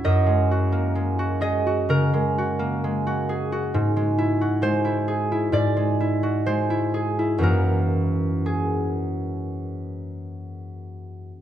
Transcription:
\new Staff \with { instrumentName = "Harp" } { \time 4/4 \key fis \mixolydian \tempo 4 = 64 << { <cis'' dis''>4. dis''8 ais'2 | r4 bis'4 d''4 bis'4 | ais'4 gis'2. | } \\ { <fis, fis cis' fis'>16 gis16 fis'16 ais16 gis16 fis'16 gis'16 fis'16 cis16 gis16 fis'16 ais16 gis16 fis'16 gis'16 fis'16 | gis,16 gis16 e'16 fis'16 gis16 e'16 gis'16 e'16 gis,16 gis16 e'16 fis'16 gis16 e'16 gis'16 e'16 | <fis, e ais fis'>1 | } >> }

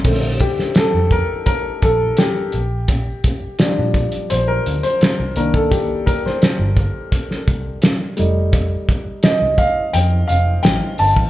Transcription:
<<
  \new Staff \with { instrumentName = "Grand piano" } { \time 4/4 \key bes \major \tempo 4 = 85 r8 g'8 a'8 bes'8 bes'8 a'8 g'4~ | g'4. r8 c''16 bes'8 c''8. bes'16 a'16 | g'8 bes'16 c''4 r2 r16 | r4 ees''8 f''8 g''8 f''8 g''8 a''8 | }
  \new Staff \with { instrumentName = "Grand piano" } { \time 4/4 \key bes \major <d a c'>8 r2. r8 | r4 <f g d'>4. r4 <ees bes d'>8 | r2. r8 <g a ees'>8 | r1 | }
  \new Staff \with { instrumentName = "Fingered electric bass" } { \clef bass \time 4/4 \key bes \major bes,,8. r8 f,8 r8. bes,,8 r8 bes,,8~ | bes,,8 r8. bes,8 r16 bes,,8 d,16 r8 c,16 c,8~ | c,8. r8 g,,8 r8. c,8 r8 f,,8~ | f,,8 r8. c,8 r16 f,8 f,,8 a,,16 r16 g,,16 a,,16 | }
  \new DrumStaff \with { instrumentName = "Drums" } \drummode { \time 4/4 <cymc bd>8 <hh bd>16 sn16 <hh sn>8 <hh bd>8 <hh bd>8 <hh bd>8 <hh sn>8 hh8 | <hh bd>8 <hh bd>8 <hh sn>8 <hh bd>16 hh16 hh8 hh16 hh16 <hh sn>8 hh16 bd16 | <hh bd>8 <hh bd>16 sn16 <hh sn>8 <hh bd>8 <hh bd>16 sn16 <hh bd>8 <hh sn>8 hh8 | <hh bd>8 <hh bd>8 <hh sn>8 <hh bd>8 hh8 hh8 <hh sn>8 hho16 bd16 | }
>>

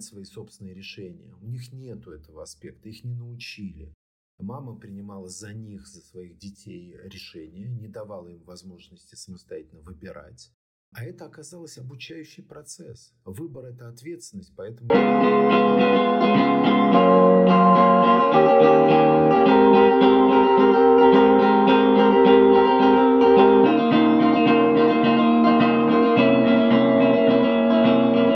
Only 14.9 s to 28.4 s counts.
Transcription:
\new Staff \with { instrumentName = "Clean electric guitar" } { \time 4/4 \key aes \major \tempo 4 = 107 <des aes ces' f'>8 <des aes ces' f'>8 <des aes ces' f'>8 <des aes ces' f'>16 <aes ces' f'>8 <aes ces' f'>16 <des aes ces' f'>8 <des aes ces' f'>8 <ges bes des' f'>8~ | <ges bes des' f'>8 <ges bes des' f'>8 <ges bes des' f'>8 <ges bes des' f'>16 <bes des' f'>16 <ees bes des' g'>16 <bes des' g'>16 <ees bes des' g'>8 <ees bes des' g'>8. <bes des' g'>16 | <aes c' g' bes'>8 <aes c' g' bes'>16 <c' g' bes'>16 <aes c' g' bes'>8 <aes c' g' bes'>16 <c' g' bes'>16 <aes c' g' bes'>16 <c' g' bes'>8 <c' g' bes'>16 <aes c' g' bes'>8 <aes c' g' bes'>8 | <aes c' g' bes'>8 <aes c' g' bes'>16 <c' g' bes'>16 <aes c' g' bes'>8 <aes c' g' bes'>16 <c' g' bes'>16 <aes c' g' bes'>16 <c' g' bes'>8 <c' g' bes'>16 <aes c' g' bes'>8 <des bes ees' f'>16 <bes ees' f'>16 |
<des bes ees' f'>8 <des bes ees' f'>16 <bes ees' f'>16 <des bes ees' f'>8 <des bes ees' f'>16 <bes ees' f'>16 <des bes ees' f'>16 <bes ees' f'>8 <bes ees' f'>16 <des bes ees' f'>8 <des bes ees' f'>16 <bes ees' f'>16 | <c bes des' e'>8 <c bes des' e'>16 <bes des' e'>16 <c bes des' e'>8 <c bes des' e'>16 <bes des' e'>16 <c bes des' e'>16 <bes des' e'>8 <bes des' e'>16 <c bes des' e'>8 <c bes des' e'>16 <bes des' e'>16 | }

